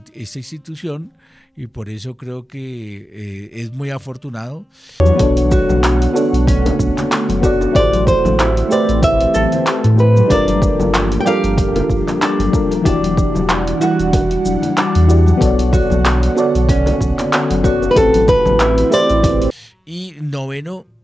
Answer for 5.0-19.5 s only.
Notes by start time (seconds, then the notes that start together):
Already playing: E2 E3 G3 D4 E4 F#4 G4 C#5 D5 F#5
5.05 high conga, shaker
5.16 B1 B3 F#4, open hi-hat
5.20 D3 A3 D4 A4 C#5, kick, shaker
5.37 open hi-hat, shaker
5.52 F#4, kick, shaker
5.69 B1, high conga, low conga, shaker
5.84 clap, open hi-hat, shaker
6.02 open hi-hat
6.13 B3 D4 F#4 A4 C#5, high bongo, shaker
6.33 B1, open hi-hat, shaker
6.47 C#4, kick, open hi-hat, shaker
6.65 open hi-hat, high bongo, low conga
6.79 B1, kick, shaker
6.98 clap, open hi-hat, low conga, shaker
7.12 clap, open hi-hat, shaker
7.29 F#1, open hi-hat, high conga
7.41 B3 F#4 A4 C#5 D5, kick, shaker
7.61 high bongo, shaker
7.71 A1 E3 A3 C4 E4 G4, kick
7.76 A4 C5 D5, open hi-hat, shaker
7.93 open hi-hat, high conga, shaker
8.07 C5, kick, shaker
8.25 A1, high conga, low conga, shaker
8.38 E4, clap, open hi-hat, shaker
8.57 open hi-hat
8.69 A3 E4 G4 B4 C5 D5, high bongo, shaker
8.88 A1, open hi-hat, shaker
9.03 E5, kick, open hi-hat, high bongo, shaker
9.20 open hi-hat
9.34 A1 A4, high conga, shaker
9.52 open hi-hat, low conga, shaker
9.67 clap, open hi-hat, shaker
9.84 A2, open hi-hat
9.96 A3 E4 G4 B4, shaker
10.00 C5
10.17 high conga, shaker
10.26 G3 D4
10.30 G1 F3 A#3 D4 F4 A4 A#4 D5, kick, open hi-hat, shaker
10.48 open hi-hat, high conga, shaker
10.62 kick, shaker
10.79 G1, high conga, low conga, shaker
10.94 clap, open hi-hat, shaker
11.12 open hi-hat
11.20 G3 G5
11.25 D4 F4 G4 A4 A#4 F5, high bongo, shaker
11.43 G1, open hi-hat, shaker
11.58 kick, open hi-hat, shaker
11.76 open hi-hat, high bongo, low conga
11.90 G1, kick, shaker
12.07 clap, open hi-hat, low conga, shaker
12.21 D4, clap, open hi-hat, shaker
12.39 G1, open hi-hat, high conga
12.51 G3 D4 F4 A4 A#4, kick, shaker
12.71 open hi-hat, high bongo, shaker
12.82 E1 E3 G3 D4 E4 F#4 F#5, kick
12.86 G4 D5, open hi-hat, shaker
13.03 open hi-hat, high conga, shaker
13.17 kick, shaker
13.35 E1, high conga, low conga, shaker
13.50 clap, open hi-hat, shaker
13.68 open hi-hat
13.80 E3 G3 E4 F#4 F#5, high bongo, shaker
13.99 E1, open hi-hat, shaker
14.13 kick, open hi-hat, high bongo, shaker
14.31 open hi-hat
14.45 E1, high conga, shaker
14.62 open hi-hat, low conga, shaker
14.77 D4, clap, open hi-hat, shaker
14.95 E2, open hi-hat
15.07 E3 E4 F#4 G4 D5, shaker
15.27 high conga, shaker
15.37 B1 D3 B3 F#4 A4, kick
15.42 C#5 D5, open hi-hat, shaker
15.59 open hi-hat, shaker
15.73 F#4, kick, shaker
15.90 B1, high conga, low conga, shaker
16.05 clap, open hi-hat, shaker
16.23 open hi-hat
16.35 B3 F#4 A4 C#5 D5, high bongo, shaker
16.55 B1, open hi-hat, shaker
16.68 C#4, kick, open hi-hat, shaker
16.86 open hi-hat, high bongo, low conga
17.00 B1, kick, shaker
17.18 clap, open hi-hat, low conga, shaker
17.33 clap, open hi-hat, shaker
17.50 F#1, open hi-hat, high conga
17.63 B3 F#4 A4 C#5 D5, kick, shaker
17.82 high bongo, shaker
17.91 A3 E4 B4
17.96 A1 E3 C4 G4 A4 B4, kick, open hi-hat, shaker
18.00 C4
18.14 open hi-hat, high conga, shaker
18.28 B4, kick, shaker
18.45 A1, high conga, low conga, shaker
18.60 E4, clap, open hi-hat, shaker
18.78 open hi-hat
18.90 A3 E4 G4 B4 C5 D5, high bongo, shaker
19.10 A1, open hi-hat, shaker
19.23 kick, open hi-hat, high bongo, shaker
19.42 open hi-hat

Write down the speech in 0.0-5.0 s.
esta institución y por eso creo que eh, es muy afortunado.